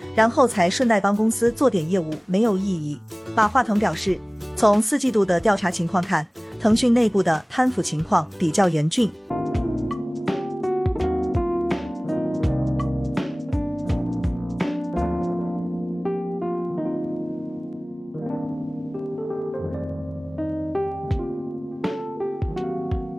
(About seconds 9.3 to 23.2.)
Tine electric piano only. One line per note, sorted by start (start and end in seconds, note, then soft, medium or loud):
9.30 9.56 D#3 medium
9.30 9.53 A3 medium
9.30 9.56 C4 medium
9.30 9.56 D4 medium
9.30 9.55 F4 medium
9.30 9.56 G4 medium
9.51 10.91 D3 medium
9.51 10.92 A3 medium
9.51 10.93 A#3 medium
9.57 10.94 C4 medium
9.57 10.95 F4 medium
10.95 12.02 F#3 medium
10.95 12.03 A#3 medium
10.95 12.01 D#4 medium
11.01 12.04 C4 medium
11.01 12.05 F5 medium
12.04 12.39 D#3 medium
12.04 12.41 F#3 medium
12.04 12.42 A#3 medium
12.10 12.43 C4 medium
12.10 12.44 F4 medium
12.40 13.80 D#3 medium
12.40 13.81 G3 medium
12.44 13.82 A#3 medium
12.44 13.83 C4 medium
12.44 13.84 D5 medium
13.85 14.90 F3 medium
13.85 14.91 A3 medium
13.85 14.92 A#3 medium
13.90 14.93 C4 medium
13.90 14.94 D4 medium
14.93 15.24 F3 medium
14.93 15.28 A3 medium
14.93 15.31 A#3 medium
14.99 15.32 C4 medium
14.99 15.33 D4 medium
15.25 16.70 F3 medium
15.25 16.72 A3 soft
15.33 16.74 A#3 medium
15.33 16.76 C4 soft
15.41 16.78 D4 medium
16.70 18.13 D#3 medium
16.70 18.17 F#3 soft
16.78 18.19 A#3 medium
16.78 18.21 C4 medium
16.85 18.23 F4 medium
18.14 19.59 D#3 medium
18.18 19.62 G3 medium
18.18 19.63 A#3 medium
18.26 19.66 C4 medium
18.26 19.67 D4 medium
18.94 19.16 G4 medium
19.18 19.30 A4 medium
19.30 19.52 G4 medium
19.54 19.88 C5 medium
19.58 21.04 F2 medium
19.58 21.06 D#3 medium
19.65 21.07 G3 medium
19.65 21.06 A3 medium
19.71 21.10 C4 medium
19.71 21.12 D5 medium
21.03 22.48 D3 medium
21.07 22.51 A3 soft
21.07 22.53 A#3 soft
21.15 22.55 C4 medium
21.15 22.57 F4 medium
22.48 23.19 D#3 medium
22.48 23.19 F#3 medium
22.56 23.19 A#3 medium
22.56 23.19 C4 medium
22.64 23.19 F5 medium